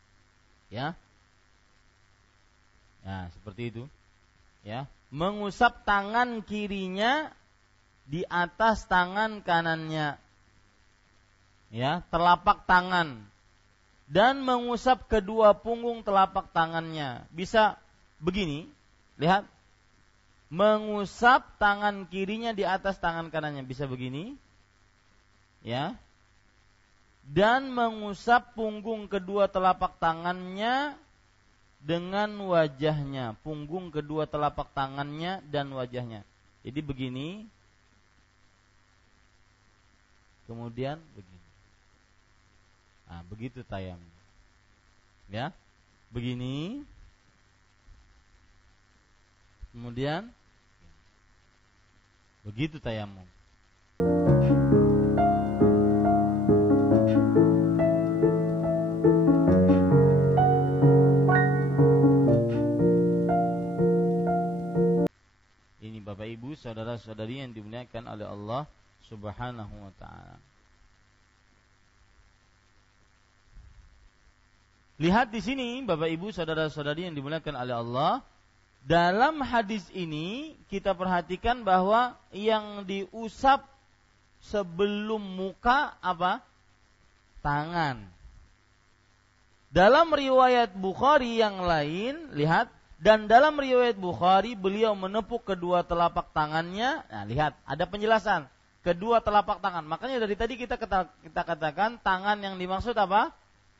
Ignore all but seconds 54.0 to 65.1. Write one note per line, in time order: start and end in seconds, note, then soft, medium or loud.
54.00 54.20 A#1 medium
54.00 54.25 F2 soft
54.00 54.26 A#4 soft
54.00 54.26 F5 medium
54.00 54.20 D6 soft
54.00 54.21 F6 soft
54.00 54.23 A#6 soft
54.05 54.25 D4 soft
54.26 56.88 C#2 medium
54.26 54.98 C#5 soft
54.50 54.84 C#4 soft
54.72 55.07 G#2 soft
54.72 55.43 G#4 medium
55.18 55.87 F5 medium
55.60 55.95 G#2 soft
55.60 56.30 G#4 soft
56.05 56.73 F5 soft
56.48 56.82 G#2 soft
56.48 56.91 G#4 soft
56.70 56.91 C#4 soft
56.91 59.43 A2 medium
56.91 57.60 C#5 soft
57.15 57.48 C#4 soft
57.35 57.69 E3 soft
57.35 58.02 A4 soft
57.79 58.45 E5 medium
58.22 58.54 E3 soft
58.22 58.88 A4 soft
58.63 59.31 E5 soft
59.04 59.38 E3 medium
59.04 59.47 A4 medium
59.27 59.48 C#4 soft
59.47 62.24 F#2 medium
59.47 60.19 C#5 medium
59.69 60.04 C#4 soft
59.91 60.27 C#3 soft
59.91 60.64 A#4 medium
60.37 61.11 F#5 medium
60.82 61.19 C#3 medium
60.82 61.58 A#4 medium
61.28 62.07 F#5 soft
61.28 62.23 C#6 soft
61.28 62.25 F#6 soft
61.35 62.27 A#6 soft
61.78 62.18 C#3 soft
61.78 62.28 A#4 medium
62.03 62.28 C#4 soft
62.26 65.07 A#2 soft
62.26 63.07 D5 soft
62.54 62.93 D4 soft
62.79 63.18 F3 soft
62.79 63.57 A#4 soft
63.29 64.06 F5 soft
63.78 64.16 F3 soft
63.78 64.55 A#4 soft
64.27 65.02 F5 soft
64.75 65.07 F3 soft
64.75 65.07 A#4 soft
64.97 65.07 D4 soft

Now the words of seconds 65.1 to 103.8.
Ini Bapak Ibu, saudara-saudari yang dimuliakan oleh Allah Subhanahu wa taala. Lihat di sini Bapak Ibu, saudara-saudari yang dimuliakan oleh Allah, dalam hadis ini kita perhatikan bahwa yang diusap sebelum muka apa? Tangan. Dalam riwayat Bukhari yang lain, lihat dan dalam riwayat Bukhari beliau menepuk kedua telapak tangannya. Nah, lihat, ada penjelasan. Kedua telapak tangan. Makanya dari tadi kita kita katakan tangan yang dimaksud apa?